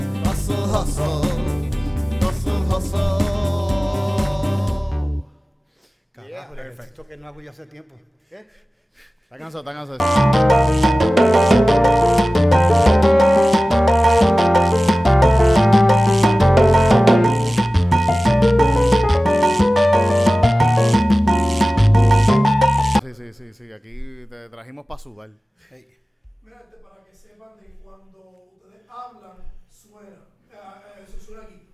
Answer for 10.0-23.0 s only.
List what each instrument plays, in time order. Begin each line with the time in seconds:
Already playing: upright bass F2, bassoon D4
10.00 grand piano F3 F4 F5
10.16 upright bass C2, cowbell, high conga, low agogo, short guiro
10.33 grand piano D#3 D#4 D#5, bassoon C4, cowbell, high conga, short guiro
10.50 grand piano D#3 D#4 D#5, bassoon A#3, cowbell, high conga, low agogo, long guiro
10.67 grand piano D#3 D#4 D#5, high conga
10.83 cowbell, high conga, high timbale, low agogo, short guiro
11.00 upright bass F2, grand piano A3 A4 C5, cowbell, high conga, high timbale, short guiro
11.17 bassoon A3, cowbell, high conga, low timbale, low agogo, long guiro
11.34 bassoon G3, grand piano A3 A4 C5, high conga, low timbale, low agogo
11.51 upright bass A#1, bassoon A3, cowbell, high conga, low timbale, short guiro
11.68 grand piano D3 D4 D5, bassoon A#3, cowbell, low timbale, low agogo, short guiro
11.84 cowbell, high conga, low agogo, long guiro
12.01 grand piano F3 F4 A4, high conga
12.18 cowbell, high conga, low agogo, short guiro
12.35 upright bass F2, grand piano D3 D4 D5, cowbell, high conga, short guiro
12.52 grand piano F3 F4 A4, bassoon C4, cowbell, high conga, low conga, low agogo, long guiro
12.69 grand piano D3 D4 D5, bassoon A#3, high conga
12.86 upright bass D#2, bassoon C4, cowbell, high conga, low timbale, low agogo, short guiro
13.02 grand piano G3 G4 G5, bassoon C#4, cowbell, high conga, short guiro
13.19 grand piano G3 G4 G5, cowbell, low agogo, long guiro
13.36 grand piano G3 G4 G5, high conga
13.53 cowbell, high conga, low agogo, short guiro
13.70 upright bass D#2, bassoon G3, grand piano A#3 A#4 C#5, cowbell, high conga, short guiro
13.87 bassoon A#3, cowbell, high conga, low agogo, long guiro
14.04 grand piano A#3 A#4 C#5, bassoon A#3, high conga, low agogo
14.21 upright bass F2, bassoon G3, cowbell, high conga, short guiro
14.38 grand piano F3 F4 F5, cowbell, low agogo, short guiro
14.55 cowbell, high conga, low agogo, long guiro
14.72 grand piano A3 A4 C5, high conga
14.88 cowbell, high conga, low agogo, short guiro
15.05 upright bass C2, grand piano F3 F4 F5, bassoon G3, cowbell, high conga, short guiro
15.22 grand piano A3 A4 C5, bassoon A3, cowbell, high conga, low conga, low agogo, long guiro
15.39 grand piano F3 F4 F5, bassoon A3, high conga
15.56 upright bass A1, bassoon G3, cowbell, high conga, low agogo, short guiro
15.73 grand piano G3 G4 G5, cowbell, high conga, short guiro
15.89 grand piano G3 G4 G5, cowbell, high conga, low agogo, long guiro
16.07 grand piano G3 G4 G5, high conga
16.23 cowbell, high conga, high timbale, low agogo, short guiro
16.40 upright bass F1, bassoon G3, grand piano A3 A4 C5, cowbell, high conga, short guiro
16.57 bassoon A3, cowbell, high conga, low timbale, low agogo, long guiro
16.74 grand piano A3 A4 C5, bassoon A3, high conga, low agogo
16.90 upright bass A#1, bassoon G3, cowbell, high conga, low timbale, short guiro
17.07 grand piano F3 F4 F5, cowbell, high conga, low timbale, low agogo, short guiro
17.24 grand piano D3 A3 C4, high conga, low agogo, long guiro
17.41 high conga
17.57 high conga, low agogo, short guiro
17.74 upright bass F2, high conga, short guiro
17.91 high conga, low conga, low agogo, long guiro
18.08 grand piano F5, high conga, low conga
18.25 upright bass B1, grand piano D5, high conga, low agogo, short guiro
18.42 grand piano A#4, high conga, short guiro
18.58 grand piano D3 A3 C#4 A4, high conga, low agogo, long guiro
18.76 grand piano B4, high conga
18.92 grand piano A4, high conga, low agogo, short guiro
19.03 grand piano G#4
19.09 upright bass E2, high conga, short guiro
19.15 grand piano C#5
19.25 grand piano F#3 G#3 D4 D5, high conga, low agogo, long guiro
19.42 grand piano F#4, high conga, low agogo
19.59 upright bass F#2, grand piano B4, high conga, short guiro
19.76 grand piano D5, low agogo, short guiro
19.93 grand piano G#3 A#3 F4 C#5, high conga, low agogo, long guiro
20.10 grand piano D5, high conga
20.26 grand piano D#5, high conga, low agogo, short guiro
20.43 upright bass A#2, grand piano F5, high conga, short guiro
20.60 grand piano F#5, high conga, low conga, low agogo, long guiro
20.77 grand piano G#3 A#3 F4 C#5, high conga
20.93 upright bass D#2, high conga, low agogo, short guiro
21.10 high conga, short guiro
21.27 grand piano F#3 C#4 F4, high conga, low agogo, long guiro
21.44 high conga
21.61 high conga, low agogo, short guiro
21.77 upright bass G#1, high conga, short guiro
21.94 grand piano F#3 A#3 C4 F4, high conga, low agogo, long guiro
22.11 high conga, low agogo
22.28 upright bass C#2, grand piano C6, high conga, low timbale, short guiro
22.45 grand piano A5, low agogo, short guiro
22.61 grand piano A#5, cowbell, high conga, low agogo, long guiro
22.78 grand piano A5, high conga
22.95 grand piano G#5, cowbell, high conga, low agogo, short guiro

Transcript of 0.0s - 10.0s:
Hustle hustle. Hustle hustle. Carajo, el ejercicio que no hago ya hace tiempo. Está cansado, está cansado.